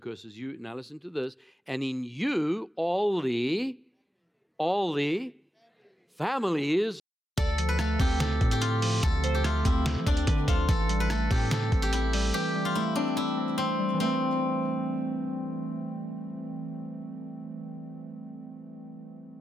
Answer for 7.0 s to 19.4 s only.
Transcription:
7.38 808-style bass D2, synth keys D3, guzheng A4, synth pluck D5, kick, closed hi-hat
7.58 synth keys F3, closed hi-hat
7.69 guzheng B4
7.79 synth keys A3, guzheng A4, synth pluck F5, cross-stick, closed hi-hat
8.00 808-style bass D2, synth keys C4, guzheng G4, kick, open hi-hat
8.20 guzheng A4, snare, closed hi-hat
8.41 808-style bass A2, synth keys C4, kick, closed hi-hat
8.51 guzheng G4, closed hi-hat
8.61 guzheng F4, closed hi-hat
8.82 synth keys F3, open hi-hat
9.03 808-style bass D2, synth keys D3, guzheng A4, kick, closed hi-hat
9.24 synth keys F3, synth pluck C5, closed hi-hat
9.35 guzheng G4
9.44 synth keys A3, guzheng F4, cross-stick, closed hi-hat
9.65 808-style bass D2, synth keys C4, guzheng E4, kick, closed hi-hat
9.86 snare, closed hi-hat
9.96 808-style bass F3
10.06 808-style bass D2, synth keys C4, guzheng D4, synth pluck D5, kick, closed hi-hat
10.17 closed hi-hat
10.27 808-style bass D3, synth pluck B4, kick, closed hi-hat
10.48 808-style bass D2, synth keys F3, guzheng F4, synth pluck A4, kick, closed hi-hat
10.68 808-style bass A1, synth keys E3, guzheng A4, kick, closed hi-hat
10.89 synth keys G3, closed hi-hat
11.00 guzheng B4
11.10 synth keys A3, guzheng A4, cross-stick, closed hi-hat
11.31 808-style bass A2, synth keys C4, guzheng G4, kick, open hi-hat
11.51 guzheng A4, snare, closed hi-hat
11.72 808-style bass A1, synth keys C4, kick, closed hi-hat
11.82 guzheng G4, closed hi-hat
11.93 guzheng E4, closed hi-hat
12.13 synth keys G3, open hi-hat
12.34 synth keys E3, guzheng G4
12.55 synth keys G3
12.65 guzheng F4
12.75 synth keys A3, guzheng E4
12.96 synth keys C4, guzheng D4
13.17 guzheng E4
13.37 synth keys C4
13.58 guzheng C4
13.79 synth keys G3
13.94 synth keys E3 G3
14.00 synth keys A3, guzheng C4
14.06 synth keys C4

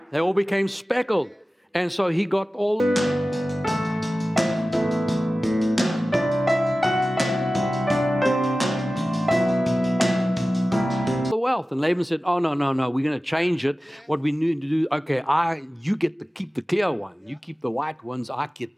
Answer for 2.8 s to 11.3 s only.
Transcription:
Already playing: picked electric bass G2, grand piano A3 B3 D4 E4 F#4 B4 D5 E5 F#5
2.96 picked electric bass G1, snare, clap, closed hi-hat
3.32 picked electric bass G1, closed hi-hat
3.49 closed hi-hat
3.64 picked electric bass A1, grand piano A3 A4, kick, closed hi-hat
3.85 closed hi-hat
4.02 picked electric bass A1, closed hi-hat
4.20 closed hi-hat
4.36 picked electric bass A1, grand piano E4 E5, snare, clap, closed hi-hat
4.56 closed hi-hat
4.72 picked electric bass A1, grand piano A3 B3 E4, kick, closed hi-hat
4.91 closed hi-hat
5.08 picked electric bass A1, kick, closed hi-hat
5.43 picked electric bass A2, kick, closed hi-hat
5.61 closed hi-hat
5.78 picked electric bass A1, snare, clap, closed hi-hat
5.96 closed hi-hat
6.12 picked electric bass C2, grand piano G3 C4 D4 E4 D5, kick, closed hi-hat
6.31 closed hi-hat
6.47 grand piano E4 E5, closed hi-hat
6.66 closed hi-hat
6.83 picked electric bass C2, grand piano F#4 F#5, kick, closed hi-hat
7.02 closed hi-hat
7.17 picked electric bass C2, grand piano E4 E5, snare, clap, closed hi-hat
7.55 picked electric bass C2, grand piano G3 C4 E4, kick, closed hi-hat
7.73 closed hi-hat
7.87 picked electric bass C2, grand piano D4 D5, kick, closed hi-hat
8.22 picked electric bass C3, grand piano C5, closed hi-hat
8.26 grand piano C4
8.43 closed hi-hat
8.61 picked electric bass C2, snare, clap, closed hi-hat
8.79 closed hi-hat
8.96 picked electric bass A1, closed hi-hat
9.13 closed hi-hat
9.28 picked electric bass B1, grand piano F#3 B3 E4 E5, kick, closed hi-hat
9.48 closed hi-hat
9.66 picked electric bass B1, kick, closed hi-hat
9.84 closed hi-hat
10.00 picked electric bass B1, grand piano E4 E5, snare, clap, closed hi-hat
10.20 closed hi-hat
10.36 picked electric bass B1, kick, closed hi-hat
10.54 closed hi-hat
10.72 picked electric bass C2, grand piano G3 A#3 E4, kick, closed hi-hat
10.90 snare, closed hi-hat
11.07 picked electric bass C3, kick, closed hi-hat
11.25 closed hi-hat

